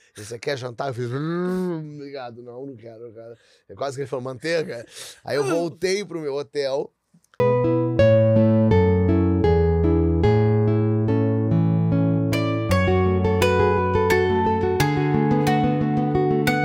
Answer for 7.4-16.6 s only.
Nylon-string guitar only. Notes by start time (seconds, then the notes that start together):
Already playing: B2 G#3 B3 B4
7.64 E4
7.99 A2 C#5
8.36 A3 E4
8.71 F#2 A4
9.08 C#4 E4
9.44 E2 G#4
9.84 D4 E4
10.24 A2 G#4
10.68 E4
11.08 C#4 A4
11.51 E3
11.92 C#4
12.32 E4
12.69 F#2
12.88 F#4
13.06 A3
13.25 A4
13.41 F#4
13.60 G#4
13.77 F#4
13.95 A4
14.12 F#4
14.30 A3
14.46 A4
14.63 F#4
14.80 D3
14.97 F#4
15.14 A3
15.31 B3
15.47 A3
15.64 B3
15.81 A3
15.97 B3
16.15 F#4
16.31 A3
16.48 B3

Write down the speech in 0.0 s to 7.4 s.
Você quer jantar? Eu fiz, "Hum, obrigado, não, não quero, cara. É quase que ele falou, manteiga. Aí eu voltei pro meu hotel,